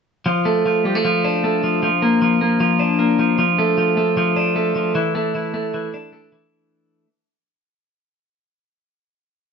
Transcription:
clean electric guitar
0.26 F3
0.45 A3
0.66 F3
0.85 G3
0.95 A3
1.05 F3
1.25 D4
1.44 A3
1.64 F3
1.83 F3
2.02 A#3
2.22 F3
2.41 A#3
2.60 F3
2.79 D4
2.99 A#3
3.19 F3
3.39 F3
3.59 A3
3.78 F3
3.97 A3
4.17 F3
4.36 D4
4.56 A3
4.75 F3
4.95 E3
5.15 A3
5.35 E3
5.54 A3
5.74 E3
5.94 D4
6.13 A3
6.32 E3

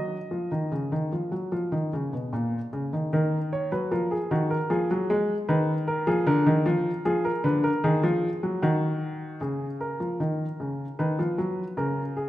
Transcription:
grand piano
Already playing: F#3 D#5
0.31 F3
0.52 D#3
0.72 C#3
0.92 D#3
1.12 F3
1.32 F#3
1.52 F3
1.72 D#3
1.93 C#3
2.13 B2
2.33 A#2
2.73 C#3
2.93 D#3
3.13 D#3 A#4
3.53 C#5
3.72 F#3 B4
3.91 F3 A#4
4.11 G#4
4.31 D#3 F#4
4.50 A#4
4.70 F3 G#4
4.91 F#3
5.10 G#3
5.49 D#3 B4
5.88 A#4
6.07 F3 G#4
6.27 D3 A#4
6.46 D#3
6.66 F3
7.05 F3 G#4
7.25 A#4
7.44 D3 B4
7.64 A#4
7.84 D#3 G#4
8.03 F3
8.43 F#3
8.62 D#3 F#4
9.41 C#3 G#4
9.81 A#4
10.00 F3
10.20 D#3
10.60 C#3
10.99 D#3 B4
11.19 F3
11.38 F#3
11.77 C#3 A#4
12.17 G#4

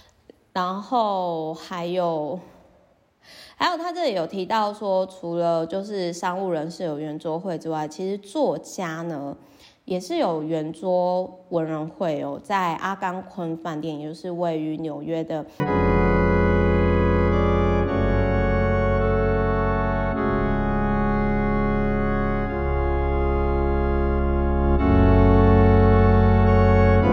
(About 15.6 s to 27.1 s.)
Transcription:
pipe organ
15.66 F1 F2 G#3 C#4 G#4 B4
17.32 D5
17.87 F#1 F#2 A3 C#4 F#4 C#5
19.00 A4
20.16 C#1 C#2 G#3 C#4 F#4 G#4
22.49 C#1 C#2 G#3 C#4 F4
24.79 F#1 F#2 A3 C#4 F#4 A4
26.47 C#5
27.02 G#1 G#2 F3 B3 F4 B4

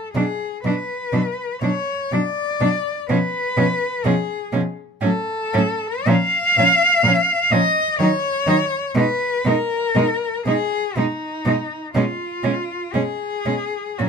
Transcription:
cello
Already playing: A4
0.14 B2 F#3 D4 G#4
0.64 B2 F#3 D4 B4
1.13 B2 F#3 D4
1.62 B2 F#3 D4 C#5
2.12 B2 F#3 D4 D5
2.61 B2 F#3 D4
3.09 B2 F3 C#4 B4
3.57 B2 F3 C#4
4.05 B2 F3 C#4 G#4
4.53 B2 F3 C#4
5.01 A2 F#3 C#4 A4
5.54 A2 F#3 C#4
6.06 A#2 F3 C#4 F5
6.57 A#2 F3 C#4
7.03 A#2 F3 C#4
7.51 A#2 F3 C#4 D#5
7.99 D#3 F#3 D#4 C#5
8.47 D#3 F#3 D#4
8.95 B2 G#3 D#4 B4
9.45 B2 G#3 D#4 A#4
9.95 B2 G#3 D#4
10.46 B2 G#3 D#4 G#4
10.96 B2 G#3 D#4
11.45 B2 G#3 D#4
11.95 B2 G#3 C#4 F4
12.44 B2 G#3 C#4
12.93 B2 G#3 C#4 G#4
13.46 B2 G#3 C#4
13.98 A#2 F#3 C#4 F#4

